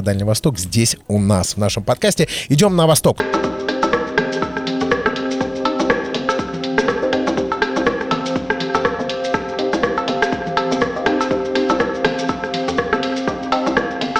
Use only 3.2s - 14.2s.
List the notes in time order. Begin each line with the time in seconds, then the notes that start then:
Already playing: C4 G4 C5 D#5
3.33 C2, cowbell, maracas
3.43 C4 D#4 G4, kick, maracas
3.59 maracas
3.68 C4 D#4 G4, cross-stick, open hi-hat
3.83 C2, cowbell, maracas
3.93 C2, kick, cross-stick, maracas
4.07 maracas
4.18 G1, cross-stick, open hi-hat, high tom
4.32 maracas
4.42 kick, cowbell, maracas
4.57 cross-stick, maracas
4.67 open hi-hat, high tom
4.80 F2, mid tom, maracas
4.91 kick, cross-stick, maracas
5.06 G1, cross-stick, cowbell, maracas
5.16 open hi-hat
5.31 maracas
5.41 C4 D#4 G4, kick, cross-stick, maracas
5.55 maracas
5.65 C4 D#4 G4, open hi-hat, cowbell
5.77 C2 F5, maracas
5.90 C2, kick, cross-stick, maracas
6.04 maracas
6.14 G1, open hi-hat
6.29 cross-stick, cowbell, maracas
6.39 kick, maracas
6.53 high tom, maracas
6.64 open hi-hat
6.78 G1, cross-stick, maracas
6.88 kick, cross-stick, cowbell, maracas
7.02 C4 D#4 G4, maracas
7.13 C4 D#4 G4, cross-stick, mid tom, open hi-hat
7.27 C2, maracas
7.37 C4 D#4 G4, kick, maracas
7.52 cowbell, maracas
7.62 cross-stick, open hi-hat
7.76 C2, maracas
7.86 C2, kick, cross-stick, maracas
8.01 cross-stick, maracas
8.11 G1, open hi-hat, high tom, cowbell
8.26 maracas
8.36 kick, maracas
8.50 cross-stick, maracas
8.60 open hi-hat, high tom
8.74 F2, mid tom, cowbell, maracas
8.85 kick, cross-stick, maracas
8.99 G1, maracas
9.09 open hi-hat
9.24 maracas
9.34 kick, cross-stick, cowbell, maracas
9.48 maracas
9.59 C4 D#4 G4, open hi-hat
9.73 C2, cross-stick, maracas
9.83 C2, kick, cross-stick, maracas
9.97 cowbell, maracas
10.08 G1, open hi-hat
10.22 cross-stick, maracas
10.32 kick, maracas
10.47 high tom, maracas
10.57 cross-stick, open hi-hat, cowbell
10.71 G1, maracas
10.81 kick, cross-stick, maracas
10.96 C4 D#4 G4, maracas
11.06 A#1 C4 D#4 G4, cross-stick, mid tom, open hi-hat
11.21 cowbell, maracas
11.31 C4 D#4 G4, kick, maracas
11.45 maracas
11.55 C4 D#4 G4, cross-stick, open hi-hat, ride
11.69 C2, cowbell, maracas
11.80 C2, kick, cross-stick, maracas
11.94 maracas
12.05 G1, cross-stick, open hi-hat, high tom, ride
12.19 maracas
12.29 kick, cowbell, maracas
12.44 cross-stick, maracas
12.54 open hi-hat, high tom, ride
12.68 F2, mid tom, maracas
12.78 kick, cross-stick, maracas
12.93 G1, cross-stick, cowbell, maracas
13.03 open hi-hat, ride
13.16 maracas
13.27 C4 D#4 G4, kick, cross-stick, maracas
13.43 maracas
13.52 C4 D#4 G4, open hi-hat, ride, cowbell
13.66 C2, maracas
13.77 C2, kick, cross-stick, maracas
13.91 maracas
14.01 G1, open hi-hat, ride
14.16 cross-stick, ride, cowbell, maracas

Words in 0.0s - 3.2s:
Дальний Восток здесь у нас в нашем подкасте. Идем на восток.